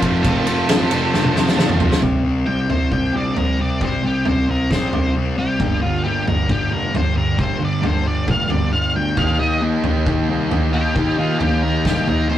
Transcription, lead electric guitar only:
0, 0, Header, 1, 2, 480
1, 0, Start_track
1, 0, Tempo, 446429
1, 264, Time_signature, 4, 2, 24, 8
1, 13310, End_track
2, 0, Start_track
2, 0, Title_t, "Lead electric guitar"
2, 0, Program_c, 0, 29
2, 247, Note_on_c, 0, 69, 121
2, 1885, Note_off_c, 0, 69, 0
2, 2651, Note_on_c, 0, 79, 104
2, 2886, Note_off_c, 0, 79, 0
2, 2908, Note_on_c, 0, 72, 85
2, 3134, Note_off_c, 0, 72, 0
2, 3147, Note_on_c, 0, 79, 88
2, 3374, Note_off_c, 0, 79, 0
2, 3408, Note_on_c, 0, 74, 86
2, 3625, Note_off_c, 0, 74, 0
2, 3638, Note_on_c, 0, 70, 78
2, 3860, Note_off_c, 0, 70, 0
2, 3887, Note_on_c, 0, 74, 78
2, 4105, Note_off_c, 0, 74, 0
2, 4138, Note_on_c, 0, 72, 79
2, 4350, Note_off_c, 0, 72, 0
2, 4367, Note_on_c, 0, 67, 80
2, 4585, Note_off_c, 0, 67, 0
2, 4599, Note_on_c, 0, 72, 74
2, 4821, Note_off_c, 0, 72, 0
2, 4846, Note_on_c, 0, 70, 82
2, 5065, Note_off_c, 0, 70, 0
2, 5071, Note_on_c, 0, 72, 93
2, 5530, Note_off_c, 0, 72, 0
2, 5794, Note_on_c, 0, 67, 106
2, 6252, Note_off_c, 0, 67, 0
2, 6257, Note_on_c, 0, 65, 79
2, 6488, Note_off_c, 0, 65, 0
2, 6492, Note_on_c, 0, 67, 85
2, 6729, Note_off_c, 0, 67, 0
2, 6749, Note_on_c, 0, 70, 94
2, 6978, Note_off_c, 0, 70, 0
2, 6995, Note_on_c, 0, 67, 106
2, 7221, Note_off_c, 0, 67, 0
2, 7230, Note_on_c, 0, 70, 92
2, 7458, Note_off_c, 0, 70, 0
2, 7490, Note_on_c, 0, 72, 80
2, 7709, Note_off_c, 0, 72, 0
2, 7713, Note_on_c, 0, 70, 87
2, 7940, Note_off_c, 0, 70, 0
2, 7959, Note_on_c, 0, 72, 94
2, 8183, Note_off_c, 0, 72, 0
2, 8223, Note_on_c, 0, 74, 83
2, 8436, Note_off_c, 0, 74, 0
2, 8452, Note_on_c, 0, 72, 83
2, 8671, Note_off_c, 0, 72, 0
2, 8683, Note_on_c, 0, 74, 90
2, 8906, Note_off_c, 0, 74, 0
2, 8930, Note_on_c, 0, 77, 86
2, 9146, Note_off_c, 0, 77, 0
2, 9150, Note_on_c, 0, 74, 85
2, 9378, Note_off_c, 0, 74, 0
2, 9383, Note_on_c, 0, 77, 81
2, 9616, Note_off_c, 0, 77, 0
2, 9635, Note_on_c, 0, 79, 91
2, 9862, Note_off_c, 0, 79, 0
2, 9864, Note_on_c, 0, 77, 99
2, 10096, Note_off_c, 0, 77, 0
2, 10100, Note_on_c, 0, 75, 102
2, 10335, Note_off_c, 0, 75, 0
2, 11540, Note_on_c, 0, 67, 111
2, 12008, Note_off_c, 0, 67, 0
2, 12030, Note_on_c, 0, 65, 79
2, 12244, Note_off_c, 0, 65, 0
2, 12248, Note_on_c, 0, 67, 89
2, 12489, Note_off_c, 0, 67, 0
2, 12497, Note_on_c, 0, 70, 94
2, 12734, Note_off_c, 0, 70, 0
2, 12754, Note_on_c, 0, 67, 103
2, 12982, Note_off_c, 0, 67, 0
2, 12986, Note_on_c, 0, 70, 93
2, 13215, Note_off_c, 0, 70, 0
2, 13219, Note_on_c, 0, 72, 82
2, 13310, Note_off_c, 0, 72, 0
2, 13310, End_track
0, 0, End_of_file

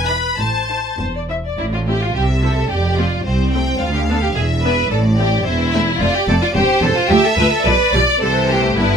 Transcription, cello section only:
0, 0, Header, 1, 2, 480
1, 0, Start_track
1, 0, Key_signature, 0, "minor"
1, 0, Tempo, 601202
1, 311, Time_signature, 2, 2, 24, 8
1, 1268, Tempo, 552995
1, 7669, End_track
2, 0, Start_track
2, 0, Title_t, "Cello section"
2, 0, Program_c, 0, 48
2, 0, Note_on_c, 0, 40, 56
2, 207, Note_off_c, 0, 40, 0
2, 310, Note_on_c, 0, 45, 51
2, 694, Note_off_c, 0, 45, 0
2, 794, Note_on_c, 0, 40, 43
2, 1170, Note_off_c, 0, 40, 0
2, 1266, Note_on_c, 0, 45, 50
2, 1672, Note_off_c, 0, 45, 0
2, 1750, Note_on_c, 0, 48, 44
2, 2151, Note_off_c, 0, 48, 0
2, 2235, Note_on_c, 0, 41, 52
2, 2636, Note_off_c, 0, 41, 0
2, 2717, Note_on_c, 0, 36, 50
2, 3115, Note_off_c, 0, 36, 0
2, 3193, Note_on_c, 0, 38, 54
2, 3591, Note_off_c, 0, 38, 0
2, 3674, Note_on_c, 0, 40, 54
2, 4070, Note_off_c, 0, 40, 0
2, 4149, Note_on_c, 0, 45, 59
2, 4544, Note_off_c, 0, 45, 0
2, 4621, Note_on_c, 0, 40, 60
2, 5017, Note_off_c, 0, 40, 0
2, 5093, Note_on_c, 0, 41, 64
2, 5163, Note_off_c, 0, 41, 0
2, 5335, Note_on_c, 0, 41, 57
2, 5405, Note_off_c, 0, 41, 0
2, 5569, Note_on_c, 0, 40, 56
2, 5639, Note_off_c, 0, 40, 0
2, 5807, Note_on_c, 0, 40, 54
2, 5876, Note_off_c, 0, 40, 0
2, 6045, Note_on_c, 0, 38, 66
2, 6114, Note_off_c, 0, 38, 0
2, 6284, Note_on_c, 0, 38, 57
2, 6354, Note_off_c, 0, 38, 0
2, 6530, Note_on_c, 0, 47, 57
2, 6599, Note_off_c, 0, 47, 0
2, 6770, Note_on_c, 0, 47, 58
2, 6840, Note_off_c, 0, 47, 0
2, 7011, Note_on_c, 0, 48, 60
2, 7465, Note_off_c, 0, 48, 0
2, 7502, Note_on_c, 0, 43, 53
2, 7669, Note_off_c, 0, 43, 0
2, 7669, End_track
0, 0, End_of_file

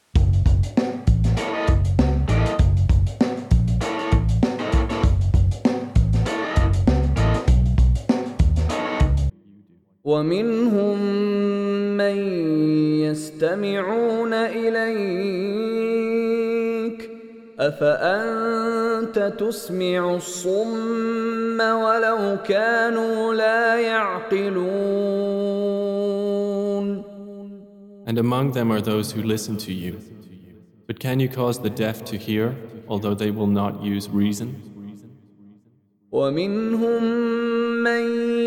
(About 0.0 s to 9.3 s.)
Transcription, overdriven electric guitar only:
0, 0, Header, 1, 2, 480
1, 0, Start_track
1, 0, Tempo, 610376
1, 119, Time_signature, 4, 2, 24, 8
1, 7313, End_track
2, 0, Start_track
2, 0, Title_t, "Overdriven electric guitar"
2, 0, Program_c, 0, 29
2, 1078, Note_on_c, 0, 58, 57
2, 1086, Note_on_c, 0, 64, 62
2, 1088, Note_on_c, 0, 69, 58
2, 1093, Note_on_c, 0, 73, 60
2, 1181, Note_off_c, 0, 58, 0
2, 1185, Note_off_c, 0, 64, 0
2, 1186, Note_off_c, 0, 69, 0
2, 1188, Note_off_c, 0, 73, 0
2, 1208, Note_on_c, 0, 75, 78
2, 1214, Note_on_c, 0, 69, 74
2, 1220, Note_on_c, 0, 64, 65
2, 1224, Note_on_c, 0, 58, 58
2, 1313, Note_off_c, 0, 75, 0
2, 1316, Note_off_c, 0, 69, 0
2, 1319, Note_off_c, 0, 64, 0
2, 1321, Note_off_c, 0, 58, 0
2, 1794, Note_on_c, 0, 58, 74
2, 1800, Note_on_c, 0, 64, 73
2, 1802, Note_on_c, 0, 69, 78
2, 1810, Note_on_c, 0, 75, 81
2, 1964, Note_off_c, 0, 58, 0
2, 1967, Note_off_c, 0, 64, 0
2, 1968, Note_off_c, 0, 69, 0
2, 1972, Note_off_c, 0, 75, 0
2, 2997, Note_on_c, 0, 58, 64
2, 3000, Note_on_c, 0, 64, 58
2, 3006, Note_on_c, 0, 69, 67
2, 3008, Note_on_c, 0, 73, 63
2, 3100, Note_off_c, 0, 58, 0
2, 3102, Note_off_c, 0, 64, 0
2, 3105, Note_off_c, 0, 69, 0
2, 3106, Note_off_c, 0, 73, 0
2, 3128, Note_on_c, 0, 73, 90
2, 3133, Note_on_c, 0, 69, 85
2, 3138, Note_on_c, 0, 64, 76
2, 3141, Note_on_c, 0, 58, 56
2, 3233, Note_off_c, 0, 73, 0
2, 3236, Note_off_c, 0, 69, 0
2, 3238, Note_off_c, 0, 64, 0
2, 3240, Note_off_c, 0, 58, 0
2, 3612, Note_on_c, 0, 73, 66
2, 3617, Note_on_c, 0, 69, 67
2, 3619, Note_on_c, 0, 64, 75
2, 3624, Note_on_c, 0, 58, 58
2, 3761, Note_off_c, 0, 73, 0
2, 3764, Note_off_c, 0, 69, 0
2, 3765, Note_off_c, 0, 64, 0
2, 3767, Note_off_c, 0, 58, 0
2, 3851, Note_on_c, 0, 73, 49
2, 3855, Note_on_c, 0, 69, 54
2, 3859, Note_on_c, 0, 64, 50
2, 3864, Note_on_c, 0, 58, 46
2, 3933, Note_off_c, 0, 73, 0
2, 3935, Note_off_c, 0, 69, 0
2, 3937, Note_off_c, 0, 64, 0
2, 3939, Note_off_c, 0, 58, 0
2, 4922, Note_on_c, 0, 58, 59
2, 4926, Note_on_c, 0, 64, 56
2, 4929, Note_on_c, 0, 69, 66
2, 4933, Note_on_c, 0, 73, 65
2, 5023, Note_off_c, 0, 58, 0
2, 5025, Note_off_c, 0, 64, 0
2, 5026, Note_off_c, 0, 69, 0
2, 5028, Note_off_c, 0, 73, 0
2, 5052, Note_on_c, 0, 75, 86
2, 5059, Note_on_c, 0, 69, 80
2, 5063, Note_on_c, 0, 64, 75
2, 5067, Note_on_c, 0, 58, 59
2, 5202, Note_off_c, 0, 75, 0
2, 5205, Note_off_c, 0, 69, 0
2, 5207, Note_off_c, 0, 64, 0
2, 5209, Note_off_c, 0, 58, 0
2, 5632, Note_on_c, 0, 58, 76
2, 5638, Note_on_c, 0, 64, 70
2, 5644, Note_on_c, 0, 69, 79
2, 5647, Note_on_c, 0, 75, 72
2, 5767, Note_off_c, 0, 58, 0
2, 5770, Note_off_c, 0, 64, 0
2, 5773, Note_off_c, 0, 69, 0
2, 5774, Note_off_c, 0, 75, 0
2, 6837, Note_on_c, 0, 59, 55
2, 6845, Note_on_c, 0, 63, 60
2, 6847, Note_on_c, 0, 69, 62
2, 6853, Note_on_c, 0, 73, 59
2, 6940, Note_off_c, 0, 59, 0
2, 6944, Note_off_c, 0, 63, 0
2, 6945, Note_off_c, 0, 69, 0
2, 6948, Note_off_c, 0, 73, 0
2, 6965, Note_on_c, 0, 73, 82
2, 6971, Note_on_c, 0, 69, 80
2, 6975, Note_on_c, 0, 63, 70
2, 6978, Note_on_c, 0, 59, 62
2, 7071, Note_off_c, 0, 73, 0
2, 7074, Note_off_c, 0, 69, 0
2, 7077, Note_off_c, 0, 63, 0
2, 7078, Note_off_c, 0, 59, 0
2, 7313, End_track
0, 0, End_of_file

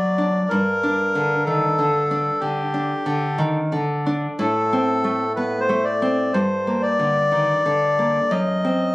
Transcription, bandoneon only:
0, 0, Header, 1, 2, 480
1, 0, Start_track
1, 0, Key_signature, -2, "minor"
1, 0, Tempo, 966184
1, 245, Time_signature, 4, 2, 24, 8
1, 1680, Tempo, 988468
1, 4381, End_track
2, 0, Start_track
2, 0, Title_t, "Bandoneon"
2, 0, Program_c, 0, 23
2, 0, Note_on_c, 0, 74, 74
2, 244, Note_on_c, 0, 70, 85
2, 245, Note_off_c, 0, 74, 0
2, 714, Note_off_c, 0, 70, 0
2, 725, Note_on_c, 0, 69, 71
2, 1193, Note_on_c, 0, 67, 68
2, 1195, Note_off_c, 0, 69, 0
2, 1679, Note_off_c, 0, 67, 0
2, 2172, Note_on_c, 0, 69, 84
2, 2624, Note_off_c, 0, 69, 0
2, 2641, Note_on_c, 0, 71, 70
2, 2757, Note_off_c, 0, 71, 0
2, 2758, Note_on_c, 0, 72, 79
2, 2875, Note_on_c, 0, 74, 73
2, 2878, Note_off_c, 0, 72, 0
2, 3113, Note_on_c, 0, 72, 71
2, 3114, Note_off_c, 0, 74, 0
2, 3350, Note_on_c, 0, 74, 94
2, 3351, Note_off_c, 0, 72, 0
2, 4072, Note_on_c, 0, 75, 91
2, 4075, Note_off_c, 0, 74, 0
2, 4381, Note_off_c, 0, 75, 0
2, 4381, End_track
0, 0, End_of_file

